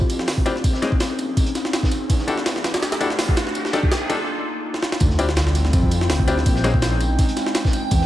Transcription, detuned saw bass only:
Already playing: F2
0.27 D2
0.64 A#1
2.10 E2
2.82 G2
3.19 E2
3.55 C2
5.01 D2
5.73 F2
6.09 D2
6.46 A#1
7.91 E2

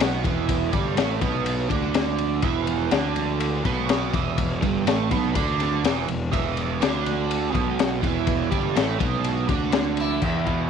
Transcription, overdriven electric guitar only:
Already playing: B2 B3
0.24 E2 E3
0.72 G2 G3
0.97 A2 A3
1.21 B2 B3
1.69 D3 D4
2.42 E2 E3
2.91 D3 D4
3.65 B2 B3
4.13 E2 E3
4.62 G2 G3
4.87 A2 A3
5.11 B2 B3
5.35 D3 D4
5.84 E2 E3
6.08 E2
6.32 E2 E3
6.80 D3 D4
7.53 B2 B3
8.01 E2 E3
8.51 G2 G3
8.75 A2 A3
8.99 B2 B3
9.48 D3 D4
10.22 E2
10.46 B2

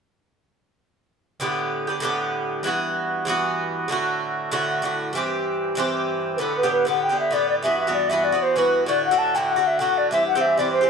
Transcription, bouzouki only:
1.40 A2 D3 B3 G4
1.87 D3 B3 G4
2.00 A2 D3 B3
2.04 G4
2.63 G2 E3 B3 F#4
3.25 G2 E3 B3
3.29 F#4
3.88 A2 D3 A3
3.92 F#4
4.51 A2 D3 A3 F#4
4.82 A2 D3 A3 F#4
5.13 G2 E3 C4
5.17 G4
5.75 G2 E3 C4
5.79 G4
6.38 A2 D3 B3 G4
6.63 A2 D3 B3 G4
6.85 A2 D3 B3 G4
7.09 D3 B3 G4
7.31 A2 D3 B3 G4
7.63 G2 E3 B3 F#4
7.87 G2 E3 B3 F#4
8.10 G2 E3 B3 F#4
8.32 E3 B3 F#4
8.56 G2 E3 B3 F#4
8.86 A2 D3 A3 F#4
9.11 A2 D3 A3 F#4
9.35 A2 D3 A3 F#4
9.56 D3 A3 F#4
9.79 A2 D3 A3 F#4
10.11 G2 E3 C4 G4
10.35 G2 E3 C4 G4
10.57 G2 E3 C4 G4
10.81 E3 C4 G4

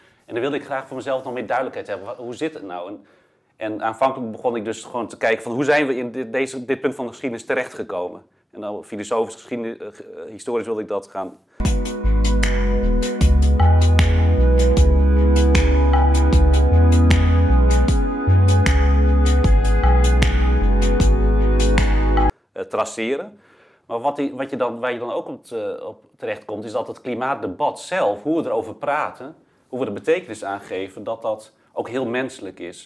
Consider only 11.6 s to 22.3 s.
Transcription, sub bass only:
12.04 G#1
12.43 F#1
12.82 D#1
13.21 C#2
13.60 E2
14.38 B1
14.77 C#2
16.33 C#2
16.71 E2
17.49 B1
18.27 F#2
18.66 C#2
19.44 G#1
19.83 B1
20.61 F#1
21.00 G#1

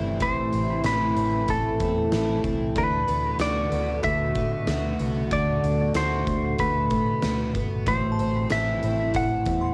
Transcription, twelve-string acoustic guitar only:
Already playing: A2 A3 C4 E4
0.21 A2
0.52 C4
0.85 E4
1.16 C4
1.48 A3
1.80 C4
2.12 E4
2.44 C4
2.76 D3
3.08 B3
3.40 F#4
3.72 B3
4.04 A3
4.35 B3
4.67 F#4
5.00 B3
5.31 D3
5.95 F#4
6.59 A3
6.91 B3
7.23 F#4
7.55 B3
7.87 A2
8.19 C4
8.51 E4
8.83 C4
9.15 A3
9.46 C4

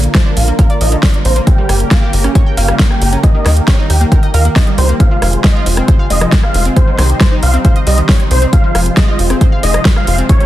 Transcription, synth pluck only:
0.15 F3
0.26 D4
0.48 A#3
0.59 A#4
0.70 D5
0.81 F3
0.92 D3
1.36 A#3
1.58 G3
1.69 G3
1.91 A#3
2.02 G4
2.24 C#4
2.35 C#5
2.46 G5
2.57 A#3
2.68 G3
2.79 A#3
3.13 C#4
3.35 D#3
3.46 D#3
3.68 G3
3.79 D#4
4.01 A#3
4.12 A#4
4.23 D#5
4.34 A#4
4.45 A#3
4.56 D#3
4.67 G3
4.89 A#3
5.11 F3
5.22 F3
5.44 G#3
5.55 F4
5.77 C4
5.88 C5
5.99 F5
6.10 G#3
6.21 F3
6.32 G#3
6.66 C4
6.88 D#3
6.99 D#3
7.21 G3
7.32 D#4
7.54 C4
7.65 C5
7.76 D#5
7.87 G3
7.98 D#3
8.09 G3
8.42 C4
8.64 F3
8.75 F3
8.97 G#3
9.08 F4
9.30 C4
9.41 C5
9.52 F5
9.63 G#3
9.74 F3
9.85 G#3
10.18 C4
10.40 G3

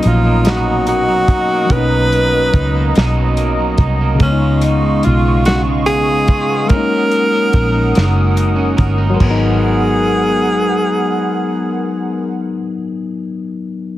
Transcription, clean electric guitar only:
Already playing: B2 F#3 A#3
0.04 D#4
0.24 A#3
0.45 B2 D#4
0.66 F#3
0.88 A#3
1.08 F#3
1.30 D#4
1.51 A#3
1.72 B2 D#4
1.92 F#3
2.12 A#3
2.33 F#3
2.55 D#4
2.75 A#3
2.97 B2 D#4
3.18 F#3
3.38 A#3
3.59 F#3
3.79 D#4
4.01 A#3
4.21 C#3 F4
4.42 G#3
4.63 B3
4.82 G#3
5.04 F4
5.25 B3
5.46 C#3 F4
5.66 G#3
5.87 B3
6.08 G#3
6.28 F4
6.49 B3
6.71 F#3 A#4
6.92 C#4
7.12 D#4
7.33 C#4
7.55 A#4
7.75 D#4
7.95 F#3 A#4
8.16 C#4
8.36 D#4
8.56 C#4
8.77 A#4
8.98 D#4
9.14 G#3
9.21 B3
9.26 F#4
9.30 A#4

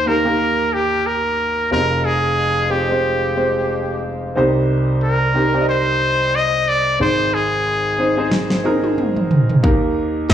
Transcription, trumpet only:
0.07 A#4
0.74 G4
1.06 A#4
1.73 A#4
2.05 G#4
2.71 G4
5.03 A#4
5.69 C5
6.35 D#5
6.68 D5
7.01 C5
7.34 G#4

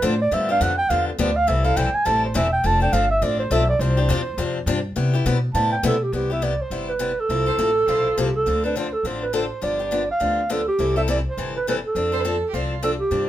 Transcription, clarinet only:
0.05 C5
0.22 D5
0.34 E5
0.51 F5
0.62 F#5
0.78 G5
0.90 F5
1.07 A4
1.20 D5
1.36 F5
1.48 E5
1.65 F5
1.77 G5
1.94 G#5
2.06 A5
2.25 C5
2.36 E5
2.53 G5
2.67 A5
2.82 G5
2.93 F5
3.10 E5
3.23 D5
3.39 C5
3.52 E5
3.69 D5
3.81 C5
5.54 A5
5.72 G5
5.87 A4
6.03 G4
6.14 G4
6.33 E5
6.43 D5
6.62 C5
6.89 B4
7.20 A4
8.19 G4
8.36 A4
8.64 B4
8.77 C5
8.93 A4
9.07 C5
9.23 B4
9.35 C5
9.64 D5
10.11 F5
10.52 A4
10.68 G4
10.97 E5
11.11 D5
11.27 C5
11.57 B4
11.68 B4
11.86 A4
12.84 A4
12.99 G4

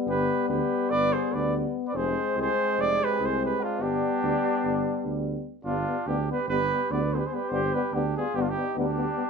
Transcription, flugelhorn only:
0.08 G4
0.49 G4
0.91 B4
1.13 G#4
1.31 B4
1.86 B4
1.95 G#4
2.38 G#4
2.78 G#4
2.99 G4
3.20 G#4
3.40 G4
3.60 D4
3.79 D4
5.65 D4
6.08 D4
6.30 G4
6.51 G4
6.91 B4
7.15 G4 G#4
7.25 G#4
7.35 G4
7.52 G4
7.74 G4
7.96 D4
8.19 F4
8.39 D4
8.43 D4
8.52 D#4
8.80 D4

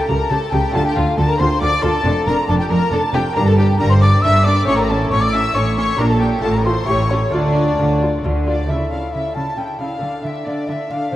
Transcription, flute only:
0.08 A#5
0.30 A5
0.52 G5
0.74 A5
0.85 G5
0.96 F5
1.17 A5
1.29 A#5
1.40 C6
1.61 D6
1.83 A5
2.26 A#5
2.48 A5
2.58 G5
2.70 A#5
2.92 A5
3.13 G5
3.35 A#5
3.45 A5
3.56 G5
3.78 A#5
3.89 C6
4.01 D6
4.22 E6
4.45 D6
4.66 C#6
4.77 A#5
4.88 A5
5.10 C#6
5.21 D6
5.32 E6
5.54 C#6
5.76 C#6
5.98 A#5
6.09 A5
6.21 G5
6.43 A5
6.54 A#5
6.65 C6
6.87 C#6
7.10 C#5
7.34 D5
8.46 D5
8.69 E5
8.90 F5
9.13 E5
9.35 A5
9.57 G5
9.80 F5
10.23 E5
10.45 D5
10.68 E5
10.91 F5
11.11 C5

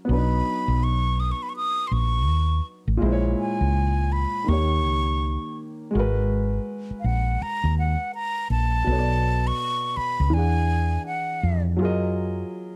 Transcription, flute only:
0.11 B5
0.84 C#6
1.20 D#6
1.32 C#6
1.43 B5
1.49 C#6
1.56 D#6
1.87 C6
1.93 C#6
3.39 G#5
4.12 B5
4.48 C#6
7.00 F5
7.06 F#5
7.42 A#5
7.79 F#5
8.15 A#5
8.51 A5
9.47 C#6
9.97 B5
10.34 G#5
11.07 F#5

